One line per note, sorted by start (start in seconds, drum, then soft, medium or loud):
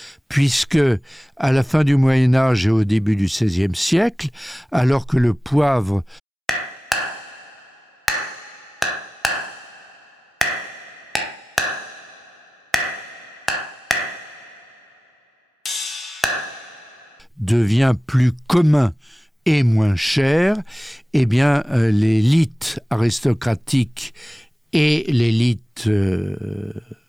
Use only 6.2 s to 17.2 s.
6.49 finger snap medium
6.92 finger snap loud
8.08 finger snap loud
8.82 finger snap medium
9.25 finger snap medium
10.41 finger snap loud
11.15 finger snap medium
11.58 finger snap medium
12.74 finger snap loud
13.48 finger snap medium
13.91 finger snap medium
15.66 crash medium
16.24 finger snap loud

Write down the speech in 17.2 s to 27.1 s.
devient plus commun et moins cher, eh bien, euh, l'élite aristocratique et l'élite euh,